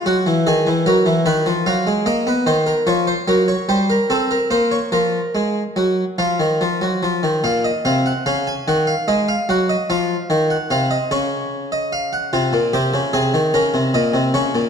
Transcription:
<<
  \new Staff \with { instrumentName = "Harpsichord" } { \time 6/8 \key ces \lydian \tempo 4. = 49 ges'8 aes'8 bes'8 b'8 f''8 dis''8 | \key bes \minor c''16 bes'16 des''16 c''16 bes'16 des''16 c''16 bes'16 a'16 bes'16 c''16 des''16 | bes'4. f''4. | f''16 ees''16 f''16 ges''16 f''16 aes''16 ges''16 f''16 ees''16 f''16 ges''16 ees''16 |
f''8. ges''16 f''16 ees''16 des''8. ees''16 f''16 ges''16 | f'8 g'8 aes'8 bes'8 ees''8 des''8 | }
  \new Staff \with { instrumentName = "Harpsichord" } { \clef bass \time 6/8 \key ces \lydian ges16 fes16 ees16 fes16 ges16 fes16 dis16 f16 fis16 aes16 bes16 b16 | \key bes \minor ees8 f8 ges8 g8 c'8 bes8 | f8 aes8 ges8 f16 ees16 f16 ges16 f16 ees16 | bes,8 c8 des8 ees8 aes8 ges8 |
f8 ees8 c8 des4. | c16 bes,16 c16 des16 c16 ees16 des16 c16 bes,16 c16 des16 bes,16 | }
>>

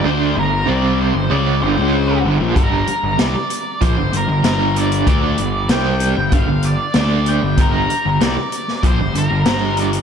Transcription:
<<
  \new Staff \with { instrumentName = "Lead electric guitar" } { \time 4/4 \key g \minor \tempo 4 = 96 c''8 bes'8 d''8 c''8 d''8 c''4 r8 | bes'4 d''4 c''8 bes'4 d''8 | d''4 g''4 f''8 d''4 g''8 | bes'4 d''4 c''8 bes'4 d''8 | }
  \new Staff \with { instrumentName = "Overdriven electric guitar" } { \clef bass \time 4/4 \key g \minor <d a d'>8 <g, d>8 <c g c'>8. <g, d>16 <cis aes cis'>8 <g, d>16 <cis aes cis'>8. <g, d>16 <bes, f>16 | <g, d g>8 r16 <g, d>16 <c g>16 r8. <bes, f>16 <g, d>16 <g, d>16 <g, d>16 <g, d g>4 | <d a d'>8 <g, d>8 <c g c'>8. <g, d>16 <g, d>16 <g, d>8 r16 <d a d'>8. <g, d>16 | <g, d g>8 r16 <g, d>16 <c g>16 r8. <bes, f>16 <g, d>16 <g, d>16 <g, d>16 <g, d g>4 | }
  \new Staff \with { instrumentName = "Overdriven electric guitar" } { \clef bass \time 4/4 \key g \minor <d a d'>8 <g, d>8 <c g c'>8. <g, d>16 <cis aes cis'>8 <g, d>16 <cis aes cis'>8. <g, d>16 <bes, f>16 | <g, d g>8 r16 <g, d>16 <c g>16 r8. <bes, f>16 <g, d>16 <g, d>16 <g, d>16 <g, d g>4 | <d a d'>8 <g, d>8 <c g c'>8. <g, d>16 <g, d>16 <g, d>8 r16 <d a d'>8. <g, d>16 | <g, d g>8 r16 <g, d>16 <c g>16 r8. <bes, f>16 <g, d>16 <g, d>16 <g, d>16 <g, d g>4 | }
  \new Staff \with { instrumentName = "Picked electric bass" } { \clef bass \time 4/4 \key g \minor d,8 g,,8 c,8. g,,16 cis,8 g,,16 cis,8. g,,16 bes,,16 | g,,8 r16 g,,16 c,16 r8. bes,,16 g,,16 g,,16 g,,16 g,,4 | d,8 g,,8 c,8. g,,16 g,,16 g,,8 r16 d,8. g,,16 | g,,8 r16 g,,16 c,16 r8. bes,,16 g,,16 g,,16 g,,16 g,,4 | }
  \new DrumStaff \with { instrumentName = "Drums" } \drummode { \time 4/4 r4 r4 r4 r4 | <hh bd>8 hh8 <hh sn>8 hh8 <hh bd>8 hh8 <hh sn>8 hh16 hh16 | <hh bd>8 hh8 <hh sn>8 hh8 <hh bd>8 hh8 <hh sn>8 hh8 | <hh bd>8 hh8 <hh sn>8 hh16 sn16 <hh bd>8 hh8 <hh sn>8 hh16 hh16 | }
>>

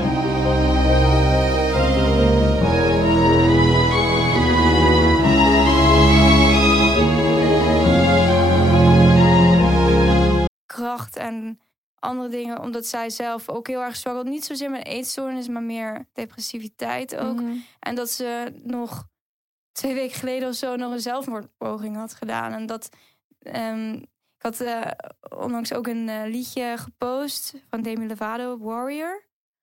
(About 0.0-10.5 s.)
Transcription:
<<
  \new Staff \with { instrumentName = "Violin section" } { \time 3/4 \key des \lydian \tempo 4 = 69 g''2 f''8 r8 | gis''8 bes''8 b''8 des'''8 b''4 | bes''8 c'''8 des'''8 ees'''8 des''8 ees''8 | f''8 g''8 aes''8 bes''8 aes''4 | }
  \new Staff \with { instrumentName = "Violin section" } { \time 3/4 \key des \lydian << { ees''2. | des''4 b'4 b'4 | fes''2 des''4~ | des''2 c''4 | } \\ { ees'4 bes'2~ | bes'4 gis'2 | aes'2 aes'4~ | aes'4 aes'4 bes'8 aes'8 | } >> }
  \new Staff \with { instrumentName = "Grand piano" } { \time 3/4 \key des \lydian c,16 g'16 c''16 ees'16 c''16 g'16 c''16 ees'16 c''16 g'16 c''16 ees'16 | e,16 gis'16 e'16 gis16 gis'16 e'16 gis'16 e'16 gis'16 e'16 gis'16 e'16 | des,16 aes'16 fes'16 aes16 aes'16 fes'16 aes'16 fes'16 aes'16 fes'16 aes'16 fes'16 | f,16 aes'16 f'16 f16 f'16 aes'16 f'16 f16 f'16 aes'16 f'16 f16 | }
  \new Staff \with { instrumentName = "Viola section" } { \time 3/4 \key des \lydian << { ees'2. | e'2 ges'4 | fes'2 aes'4 | f'2 f'4 | } \\ { c'4 ees'8 ees'8 c'8 bes8 | gis4 gis4 b8 b8 | des'2 bes4 | aes2. | } >> }
  \new Staff \with { instrumentName = "Cello section" } { \clef bass \time 3/4 \key des \lydian c,2 des,4 | e,2 ees,4 | des,2 ees,4 | f,2 des,4 | }
  \new Staff \with { instrumentName = "Double bass section" } { \clef bass \time 3/4 \key des \lydian c,2 des,4 | e,,2 ees,4 | des,2 ees,4 | f,,2 des,4 | }
>>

